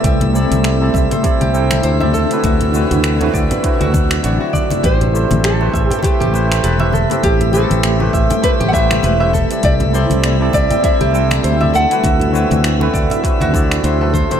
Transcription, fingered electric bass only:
X:1
M:4/4
L:1/16
Q:"Swing 16ths" 1/4=100
K:Ador
V:1 name="Fingered electric bass" clef=bass
C,,3 C,,3 C,, z2 C,,3 D,,3 z | D,,3 D,,3 D,, z2 D,,3 A,,, z3 | A,,,3 A,,,3 A,,, z2 A,,,3 E,,,3 z | A,,,3 A,,,3 A,,, z2 A,,,3 E,,,3 z |
C,,3 C,,3 C,, z2 C,,3 D,,3 z | D,,3 D,,3 D,, z2 D,,3 D,,3 z |]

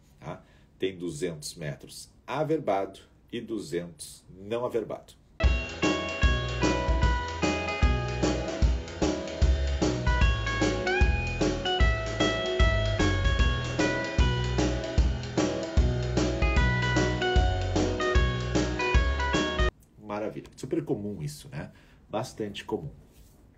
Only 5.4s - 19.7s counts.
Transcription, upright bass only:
X:1
M:4/4
L:1/8
Q:"Swing" 1/4=151
K:E
V:1 name="Upright bass" clef=bass
E,,4 B,,,4 | E,,4 B,,,4 | E,,2 D,,2 C,,2 B,,,2 | A,,,4 E,,,4 |
A,,,4 G,,,2 F,,,2 | E,,,4 B,,,4 | E,,,4 B,,,4 | B,,,4 F,,,4 |
B,,,4 C,,2 D,,2 |]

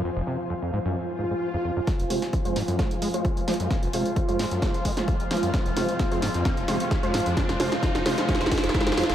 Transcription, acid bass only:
X:1
M:4/4
L:1/16
Q:1/4=131
K:Fm
V:1 name="Acid bass" clef=bass
F,, F,,, C, z F,, F,, A,, _G,, F,, z A,, A,, z F,, F,, G,, | F,, F,,, C, z F,, F,, A,, _G,, F,, z A, z2 F,,, F, G,, | z F,,, C, z F,, F,, A,, _G,, F,, z A, z2 F,,, F, G,, | F,, F,,, C, z F,, F,, A,, F,, F,, F,,, C, z F,, F,, A,, F,, |
F,, F,,, C, z F,, F,,, C, z F,, F,,, F,, F,,, F,, F,,, F,, F,,, |]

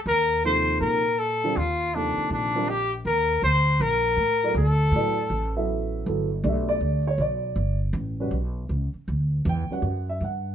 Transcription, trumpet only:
X:1
M:4/4
L:1/8
Q:"Swing" 1/4=159
K:Eblyd
V:1 name="Trumpet"
B2 c2 B2 A2 | F2 D2 D2 G z | B2 c2 B4 | A6 z2 |
[K:Glyd] z8 | z8 | z8 |]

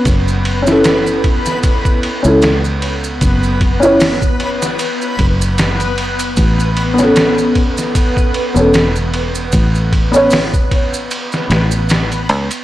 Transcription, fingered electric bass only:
X:1
M:4/4
L:1/16
Q:"Swing 16ths" 1/4=76
K:F#m
V:1 name="Fingered electric bass" clef=bass
F,,,8 z3 C,,4- C,, | F,,,8 z2 F,,,6 | A,,,8 z3 E,,,4- E,,, | A,,,8 z2 A,,,4 C,, z |]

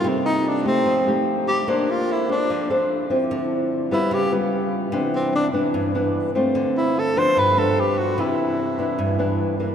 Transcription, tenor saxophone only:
X:1
M:4/4
L:1/8
Q:1/4=148
K:C
V:1 name="Tenor saxophone"
C _E D C3 z G | D F E D3 z2 | z3 E G z3 | z C D z4 z |
z E A c B A G ^F | E6 z2 |]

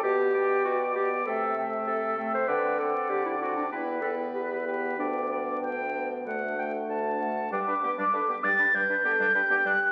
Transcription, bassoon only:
X:1
M:4/4
L:1/16
Q:1/4=98
K:G
V:1 name="Bassoon" clef=bass
B,,4 B,,4 C,4 C,4 | D,4 D,4 E,,4 E,,4 | D,,4 D,,4 D,,4 D,,4 | G,, G,, G,, G,, G,, G,, G,, G,, G,, G,, G,, G,, G,, G,, G,, z |]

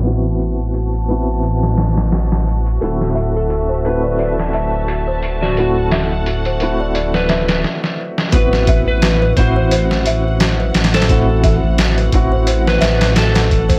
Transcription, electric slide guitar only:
X:1
M:4/4
L:1/16
Q:"Swing 16ths" 1/4=87
K:Ador
V:1 name="Electric slide guitar"
z16 | A3 A3 B3 z6 F- | F3 z6 B3 z4 | B3 B3 c3 z6 A- |
A3 z6 B3 A4 |]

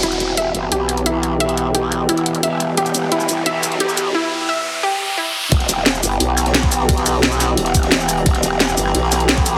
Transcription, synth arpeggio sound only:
X:1
M:4/4
L:1/16
Q:1/4=175
K:Em
V:1 name="Synth arpeggio sound"
E z3 e z3 G2 z2 E z3 | e z3 G2 z2 E z3 e z3 | G2 z2 E z3 e z3 G2 z2 | E z3 e z3 G2 z2 E z3 |
z16 | z16 | z16 |]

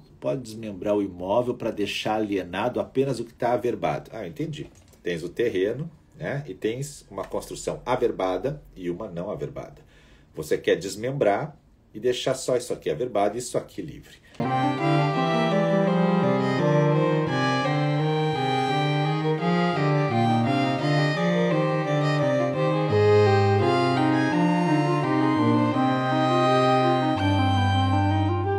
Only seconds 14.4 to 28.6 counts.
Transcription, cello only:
X:1
M:4/4
L:1/8
Q:1/4=85
K:Cphr
V:1 name="Cello" clef=bass
C, =D, =E,2 F, C, D, _E, | C, =D, E, C, D, E, F, D, | B,, C, =D, F, E, D, C, E, | [K:Cm] A,,2 C,2 F, D, C, B,, |
C,4 G,,3 z |]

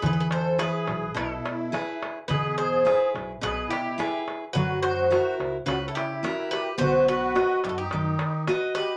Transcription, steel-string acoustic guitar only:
X:1
M:4/4
L:1/8
Q:1/4=107
K:none
V:1 name="Steel-string acoustic guitar"
E,2 [E^GB]2 B,,2 [EGB]2 | B,,2 [E^GB]2 B,,2 [EGB]2 | ^F,2 [E^F^A]2 ^C,2 [EFA]2 | B,2 [^FB^d]2 ^D,2 [FBd]2 |]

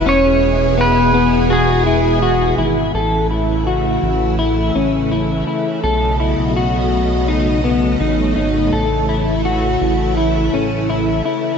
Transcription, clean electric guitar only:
X:1
M:4/4
L:1/8
Q:1/4=83
K:Emix
V:1 name="Clean electric guitar"
C2 B, B, F E F E | [K:Alyd] A E F2 E C E E | A E F2 D B, D D | A E F2 E C E E |]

